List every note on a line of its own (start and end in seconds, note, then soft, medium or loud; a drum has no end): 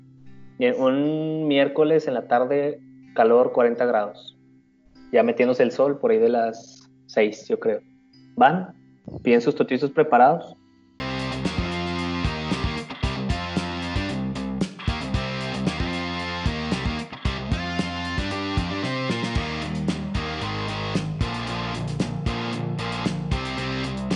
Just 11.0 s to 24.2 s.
11.00 11.29 C2 medium
11.00 11.31 C3 medium
11.00 11.31 G3 medium
11.00 11.32 C4 loud
11.19 closed hi-hat medium
11.32 11.44 C2 medium
11.32 11.45 C3 medium
11.32 11.46 G3 medium
11.32 closed hi-hat medium
11.45 11.58 D#2 medium
11.45 11.57 D#3 medium
11.45 11.58 A#3 medium
11.45 snare loud
11.45 closed hi-hat medium
11.58 12.20 F2 medium
11.58 12.23 F3 medium
11.58 12.24 C4 medium
11.58 12.24 F4 medium
11.58 kick medium
11.72 closed hi-hat medium
11.86 snare soft
11.99 closed hi-hat medium
12.24 12.49 D#2 medium
12.24 12.50 D#3 medium
12.24 12.50 A#3 medium
12.24 12.50 D#4 loud
12.24 kick loud
12.24 closed hi-hat medium
12.51 12.63 C2 medium
12.51 12.63 C3 medium
12.51 12.63 G3 loud
12.51 snare medium
12.51 closed hi-hat medium
12.64 12.76 D#2 medium
12.64 12.76 D#3 medium
12.64 12.77 A#3 medium
12.64 kick medium
12.77 muted picked electric bass stroke soft
12.77 muted distorted electric guitar stroke medium
12.77 muted overdriven electric guitar stroke medium
12.77 closed hi-hat medium
12.90 muted picked electric bass stroke soft
12.90 muted distorted electric guitar stroke medium
12.90 muted overdriven electric guitar stroke soft
13.03 13.16 C2 medium
13.03 13.15 C3 medium
13.03 13.16 G3 medium
13.03 kick loud
13.03 closed hi-hat medium
13.16 13.29 C2 medium
13.16 13.29 C3 medium
13.16 13.29 G3 medium
13.29 13.92 F2 medium
13.29 13.95 F3 medium
13.29 13.95 C4 medium
13.29 13.95 F4 medium
13.29 kick loud
13.29 closed hi-hat medium
13.56 snare loud
13.56 closed hi-hat medium
13.82 closed hi-hat medium
13.95 14.08 G2 medium
13.95 14.08 G3 medium
13.95 14.08 D4 medium
13.95 kick medium
13.95 closed hi-hat medium
14.09 14.33 C2 medium
14.09 14.30 C3 medium
14.09 14.30 G3 medium
14.09 closed hi-hat medium
14.34 14.59 C2 medium
14.34 14.57 C3 medium
14.34 14.57 G3 medium
14.34 closed hi-hat medium
14.61 snare loud
14.61 closed hi-hat medium
14.88 15.00 D#2 medium
14.88 15.01 D#3 medium
14.88 15.01 A#3 medium
14.88 kick loud
14.88 closed hi-hat medium
15.01 15.13 C2 medium
15.01 15.13 C3 medium
15.01 15.14 G3 medium
15.01 closed hi-hat medium
15.14 15.51 C2 medium
15.14 15.53 C3 medium
15.14 15.53 G3 medium
15.14 15.54 C4 loud
15.14 kick loud
15.14 closed hi-hat medium
15.41 closed hi-hat medium
15.54 15.66 C2 medium
15.54 15.66 C3 medium
15.54 15.67 G3 medium
15.54 closed hi-hat medium
15.66 15.79 D#2 medium
15.66 15.80 D#3 medium
15.66 15.80 A#3 medium
15.66 snare loud
15.66 closed hi-hat medium
15.80 16.42 F2 medium
15.80 16.45 F3 medium
15.80 16.46 C4 medium
15.80 16.46 F4 medium
15.80 kick medium
15.93 closed hi-hat medium
16.19 closed hi-hat soft
16.46 16.70 D#2 medium
16.46 16.72 D#3 medium
16.46 16.72 A#3 medium
16.46 16.72 D#4 medium
16.46 kick medium
16.46 closed hi-hat medium
16.71 16.85 C2 medium
16.71 16.85 C3 medium
16.71 16.86 G3 loud
16.71 snare loud
16.71 closed hi-hat medium
16.85 16.98 D#2 medium
16.85 16.98 D#3 medium
16.85 16.98 A#3 medium
16.85 kick loud
16.99 muted distorted electric guitar stroke medium
16.99 muted overdriven electric guitar stroke medium
16.99 closed hi-hat medium
17.12 muted picked electric bass stroke soft
17.12 muted overdriven electric guitar stroke medium
17.12 muted distorted electric guitar stroke medium
17.25 17.38 C2 medium
17.25 17.37 C3 medium
17.25 17.37 G3 loud
17.25 kick loud
17.25 closed hi-hat medium
17.38 17.51 C2 medium
17.38 17.52 C3 medium
17.38 17.53 G3 medium
17.52 18.14 F2 medium
17.52 18.17 F3 medium
17.52 18.17 C4 medium
17.52 18.18 F4 medium
17.52 kick loud
17.52 closed hi-hat medium
17.79 snare loud
17.79 closed hi-hat medium
18.05 closed hi-hat medium
18.18 18.30 G2 medium
18.18 18.30 G3 medium
18.18 18.30 D4 medium
18.18 kick medium
18.18 snare soft
18.18 closed hi-hat medium
18.31 18.56 G2 medium
18.31 18.57 G3 medium
18.31 18.57 D4 medium
18.31 18.57 G4 medium
18.31 closed hi-hat medium
18.57 18.70 F2 medium
18.57 18.70 F3 medium
18.57 18.69 C4 medium
18.57 kick medium
18.57 closed hi-hat medium
18.70 18.83 G2 medium
18.70 18.82 G3 medium
18.70 18.83 D4 medium
18.83 19.09 C3 medium
18.83 19.09 C4 medium
18.83 19.09 G4 loud
18.83 19.09 C5 loud
18.83 snare medium
19.10 19.35 A#2 medium
19.10 19.36 A#3 medium
19.10 19.36 F4 medium
19.10 19.36 A#4 medium
19.10 snare medium
19.23 snare medium
19.35 20.06 D#2 medium
19.35 19.61 D#3 medium
19.35 19.61 G3 medium
19.35 19.62 A#3 medium
19.35 19.62 D#4 loud
19.35 kick loud
19.35 crash medium
19.62 19.86 D#3 medium
19.62 19.86 G3 medium
19.62 19.87 A#3 medium
19.62 closed hi-hat medium
19.75 closed hi-hat medium
19.88 20.13 D#3 medium
19.88 20.13 G3 medium
19.88 20.13 A#3 medium
19.88 snare loud
19.88 closed hi-hat medium
20.15 20.39 D#2 medium
20.15 20.40 D#3 medium
20.15 20.41 G3 medium
20.15 20.41 A#3 medium
20.15 20.41 D#4 loud
20.15 kick medium
20.15 closed hi-hat medium
20.41 21.12 G#1 medium
20.41 20.67 G#2 medium
20.41 20.67 D#3 medium
20.41 20.67 G#3 medium
20.41 closed hi-hat medium
20.68 20.93 G#2 medium
20.68 20.93 D#3 medium
20.68 20.94 G#3 medium
20.68 closed hi-hat medium
20.94 21.18 G#2 medium
20.94 21.18 D#3 medium
20.94 snare loud
20.94 closed hi-hat medium
21.21 22.15 A#1 medium
21.21 21.46 A#2 medium
21.21 21.46 D3 medium
21.21 21.46 F3 medium
21.21 21.46 A#3 medium
21.21 kick loud
21.21 closed hi-hat medium
21.34 closed hi-hat medium
21.47 21.73 A#2 medium
21.47 21.73 D3 medium
21.47 21.73 F3 loud
21.47 21.73 A#3 medium
21.47 closed hi-hat medium
21.74 21.98 A#2 medium
21.74 21.98 D3 medium
21.74 21.98 F3 medium
21.74 closed hi-hat medium
21.88 snare soft
21.88 closed hi-hat medium
22.00 22.24 A#2 medium
22.00 22.24 D3 medium
22.00 22.25 F3 medium
22.00 snare loud
22.00 closed hi-hat medium
22.26 22.73 A#2 medium
22.26 22.51 A#2 medium
22.26 22.51 D3 medium
22.26 22.52 F3 medium
22.26 22.52 A#3 medium
22.26 kick medium
22.26 closed hi-hat medium
22.53 22.76 A#2 medium
22.53 22.77 D3 medium
22.53 22.77 F3 medium
22.53 closed hi-hat medium
22.79 23.26 A#1 medium
22.79 23.04 A#2 medium
22.79 23.04 D3 medium
22.79 23.04 F3 loud
22.79 23.05 A#3 loud
22.79 closed hi-hat medium
22.92 closed hi-hat medium
23.05 23.29 A#2 medium
23.05 23.29 D3 medium
23.05 23.30 F3 medium
23.05 snare loud
23.05 closed hi-hat medium
23.31 23.55 C2 medium
23.31 23.56 C3 loud
23.31 23.57 G3 medium
23.31 23.57 C4 loud
23.31 kick loud
23.31 closed hi-hat medium
23.45 closed hi-hat medium
23.58 24.15 C2 loud
23.58 23.83 C3 medium
23.58 23.83 G3 medium
23.58 23.83 C4 medium
23.58 closed hi-hat medium
23.84 24.08 C3 medium
23.84 24.08 G3 medium
23.84 closed hi-hat medium
23.97 closed hi-hat medium
24.11 24.15 C3 medium
24.11 24.15 G3 medium
24.11 snare loud
24.11 closed hi-hat medium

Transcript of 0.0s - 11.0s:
Y Un miércoles en la tarde, calor 40 grados. Ya metiéndose el sol por ahí de las 6, yo creo. Van, piden sus tostitos preparados.